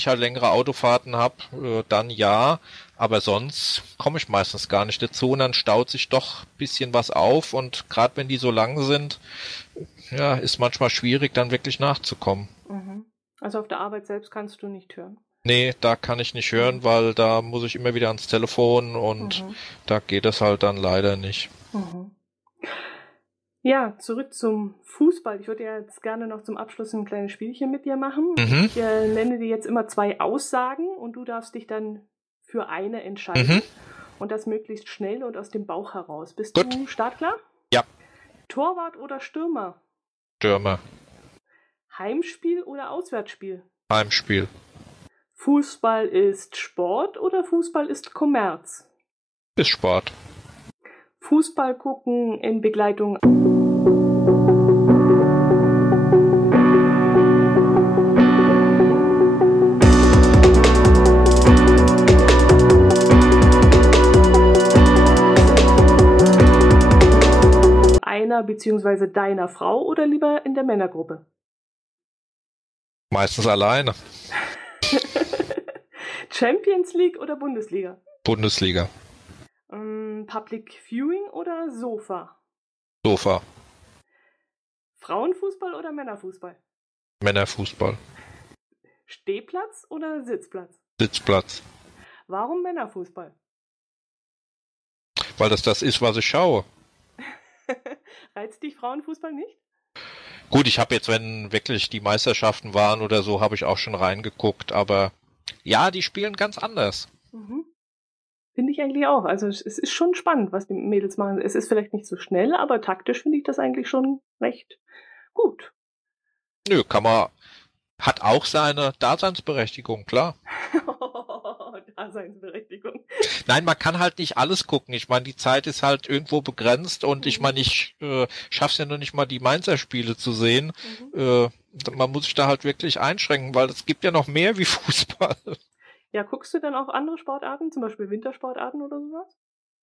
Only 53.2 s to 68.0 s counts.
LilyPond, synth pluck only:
\new Staff \with { instrumentName = "Synth pluck" } { \time 4/4 \key b \minor \tempo 4 = 146 b8 fis'4 fis'4 fis'8 fis'8 fis'8 | b8 fis'4 fis'4 fis'8 fis'8 fis'8 | b8 fis'4 fis'4 fis'8 fis'8 fis'8 | b8 fis'4 fis'4 fis'8 fis'8 fis'8 |
b8 fis'4 fis'4 fis'8 fis'8 fis'8 | b8 fis'4 fis'4 fis'8 fis'8 fis'8 | b8 fis'4 fis'4 fis'8 fis'8 fis'8 | b8 fis'4 fis'4 fis'8 fis'8 fis'8 |
b8 fis'4 fis'4 fis'8 fis'8 fis'8 | }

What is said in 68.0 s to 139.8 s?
einer bzw. deiner Frau oder lieber in der Männergruppe? meistens alleine, Champions League oder Bundesliga? Bundesliga, Ähm, Public Viewing oder Sofa? Sofa, Frauenfußball oder Männerfußball? Männerfußball, Stehplatz oder Sitzplatz? Sitzplatz, Warum Männerfußball? Weil das das ist, was ich schaue. Reizt dich Frauenfußball nicht? Gut, ich habe jetzt, wenn wirklich die Meisterschaften waren oder so, habe ich auch schon reingeguckt, aber ja, die spielen ganz anders. Mhm. Finde ich eigentlich auch. Also es ist schon spannend, was die Mädels machen. Es ist vielleicht nicht so schnell, aber taktisch finde ich das eigentlich schon recht gut. Nö, kann man, hat auch seine Daseinsberechtigung, klar. Daseinsberechtigung. Nein, man kann halt nicht alles gucken. Ich meine, die Zeit ist halt irgendwo begrenzt und mhm. ich meine, ich äh, schaff's ja noch nicht mal die Mainzer Spiele zu sehen. Mhm. Äh, man muss sich da halt wirklich einschränken, weil es gibt ja noch mehr wie Fußball. Ja, guckst du denn auch andere Sportarten, zum Beispiel Wintersportarten oder sowas?